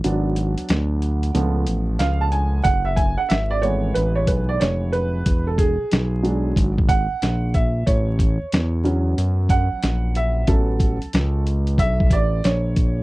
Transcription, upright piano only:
X:1
M:4/4
L:1/16
Q:"Swing 16ths" 1/4=92
K:A
V:1 name="Upright piano"
z12 ^e a g2 | f e g f e d c2 B c B d c2 B2- | B A G6 z2 f4 e2 | c6 z4 f4 e2 |
A6 z2 e2 d2 c4 |]
V:2 name="Upright piano"
[F,B,D]8 [^E,A,B,]8 | z6 [E,G,A,B,]8- [E,G,A,B,]2 | z6 [F,G,D]2 z8 | z6 [F,B,C]8- [F,B,C]2 |
[F,B,C]2 z12 z2 |]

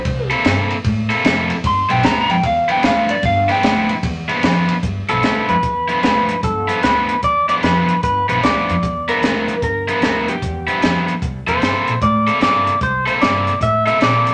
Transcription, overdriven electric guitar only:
X:1
M:4/4
L:1/8
Q:"Swing" 1/4=150
K:Gmix
V:1 name="Overdriven electric guitar"
z [C,_B,EA] [C,B,EA] z2 [C,B,EA] [C,B,EA] z | z [G,,F,B,E] [G,,F,B,E] z2 [G,,F,B,E] [G,,F,B,E] z | z [G,,F,B,E] [G,,F,B,E] z2 [G,,F,B,E] [G,,F,B,E] z | z [G,,F,B,E] [G,,F,B,E] z2 [G,,F,B,E] [G,,F,B,E] z |
z [G,,F,B,E] [G,,F,B,E] z2 [G,,F,B,E] [G,,F,B,E] z | z [G,,F,B,E] [G,,F,B,E] z2 [G,,F,B,E] [G,,F,B,E] z | z [G,,F,B,E] [G,,F,B,E] z2 [G,,F,B,E] [G,,F,B,E] z | z [C,_B,EA] [C,B,EA] z2 [C,B,EA] [C,B,EA] z |
z [C,_B,EA] [C,B,EA] z2 [C,B,EA] [C,B,EA] z |]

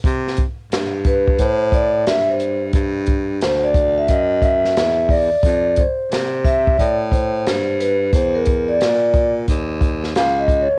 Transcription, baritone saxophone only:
X:1
M:4/4
L:1/16
Q:"Swing 16ths" 1/4=89
K:C
V:1 name="Baritone saxophone" clef=bass
C,2 z2 G,,4 A,,4 G,,4 | G,,4 D,,4 ^F,,4 E,,3 E,, | F,,2 z2 C,4 A,,4 G,,4 | E,,4 _B,,4 ^D,,4 ^C,,3 C,, |]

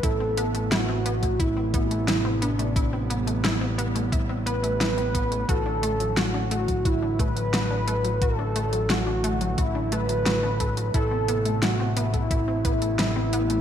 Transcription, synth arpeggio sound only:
X:1
M:4/4
L:1/16
Q:1/4=88
K:Ador
V:1 name="Synth arpeggio sound"
E C B, A, E C B, A, E C B, A, E C B, A, | E C B, A, E C B, A, E C B, A, E C B, A, | F D A, F, F D A, F, F D A, F, F D A, F, | F D A, F, F D A, F, F D A, F, F D A, F, |
E C B, A, E C B, A, E C B, A, E C B, A, |]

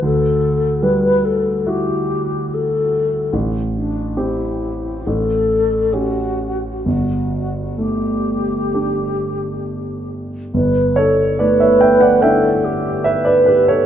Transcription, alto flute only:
X:1
M:4/4
L:1/8
Q:1/4=70
K:Glyd
V:1 name="Alto flute"
A2 B A G2 A2 | z D E2 A2 F2 | F2 G4- G z | B A B2 A G B2 |]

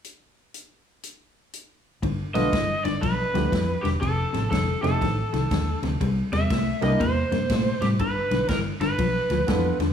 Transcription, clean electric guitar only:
X:1
M:4/4
L:1/8
Q:"Swing" 1/4=121
K:Gmix
V:1 name="Clean electric guitar" clef=bass
z8 | [G,,D,] [G,,D,] [G,,E,] [G,,D,] [G,,F,] [G,,F,] [G,,E,] [G,,D,] | [F,,C,] [F,,C,] [F,,D,] [F,,C,] [F,,_E,] [F,,E,] [F,,D,] [F,,C,] | [C,G,] [C,G,] [C,A,] [C,G,] [C,_B,] [C,B,] [C,A,] [C,G,] |
[G,,D,] [G,,D,] [G,,E,] [G,,D,] [G,,F,] [G,,F,] [G,,E,] [G,,D,] |]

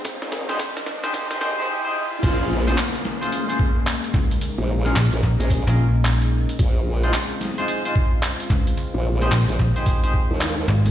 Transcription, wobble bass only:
X:1
M:4/4
L:1/16
Q:"Swing 16ths" 1/4=110
K:Bbdor
V:1 name="Wobble bass" clef=bass
z A,,,3 z4 B,,,2 A,,, B,,, z4 | B,,,4 z12 | z B,,,3 z B,,, z B,,,2 z6 z | B,,,4 z12 |
z B,,,3 z B,,, z4 z E,,3 z2 |]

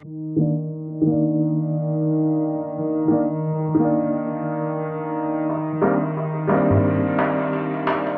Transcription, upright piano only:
X:1
M:4/4
L:1/8
Q:"Swing 16ths" 1/4=88
K:Bbmix
V:1 name="Upright piano"
z [E,B,D] z [E,B,D]4- [E,B,D]- | [E,B,D] [E,B,D] z [E,B,D]4- [E,B,D] | z [G,B,CD] z [G,B,CD]4- [G,B,CD] |]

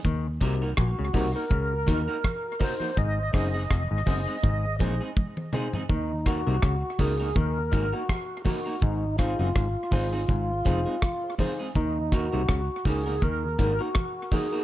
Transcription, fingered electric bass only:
X:1
M:4/4
L:1/16
Q:"Swing 16ths" 1/4=82
K:Ebdor
V:1 name="Fingered electric bass" clef=bass
E,,2 C,,2 B,,, D,, C,, z D,,2 E,, z4 z | A,,,2 G,,,2 F,,, A,,, G,,, z A,,,2 B,,, z4 z | E,,3 C,, D,, z D,,2 E,,2 A,,, z4 z | A,,,3 G,,, A,,, z A,,,2 A,,,2 F,,, z4 z |
E,,3 C,, D,, z D,,2 E,,2 A,,, z4 z |]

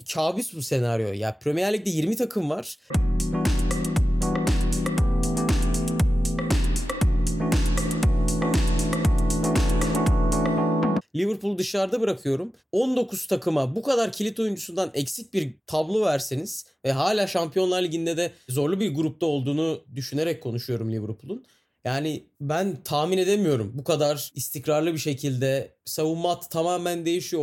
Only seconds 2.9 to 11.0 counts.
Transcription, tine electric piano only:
X:1
M:4/4
L:1/16
Q:"Swing 16ths" 1/4=118
K:Edor
V:1 name="Tine electric piano"
[E,G,B,DF]3 [E,G,B,DF]6- [E,G,B,DF] [E,G,B,DF]6 | [E,A,B,CG]3 [E,A,B,CG]8- [E,A,B,CG]3 z2 | [E,A,CDF]3 [E,A,CDF]4- [E,A,CDF] [E,A,CDF]3 [E,A,CDF]4- [E,A,CDF] | [E,A,CDF]3 [E,A,CDF] [E,A,CDF]3 [E,A,CDF] [E,A,DF]2 [E,A,CDF]2 [E,A,CDF]2 [E,A,CDF]2 |]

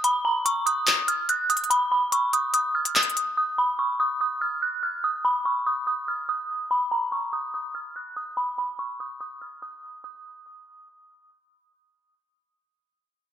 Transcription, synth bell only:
X:1
M:4/4
L:1/8
Q:1/4=144
K:Ebm
V:1 name="Synth bell"
c' b d' e' e' f' g' e' | c' c' d' e' e' f' e'2 | e' c' d' e' e' f' g' f' | e' c' d' e' e' f' e'2 |
c' b d' e' e' f' g' e' | c' c' d' e' e' f' e'2 | e'6 z2 | z8 |]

